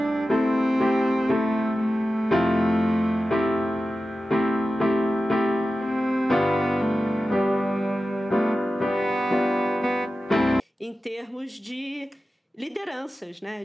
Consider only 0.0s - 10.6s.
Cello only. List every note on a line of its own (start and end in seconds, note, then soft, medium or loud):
0.00 0.30 D4 medium
0.30 1.32 C4 medium
1.30 1.79 A3 medium
1.80 3.76 A3 medium
5.82 6.33 C4 medium
6.32 6.83 B3 medium
6.81 7.33 A3 medium
7.31 8.31 G3 medium
8.32 8.52 A3 medium
8.83 9.78 B3 medium
9.83 10.03 B3 medium
10.32 10.60 C4 medium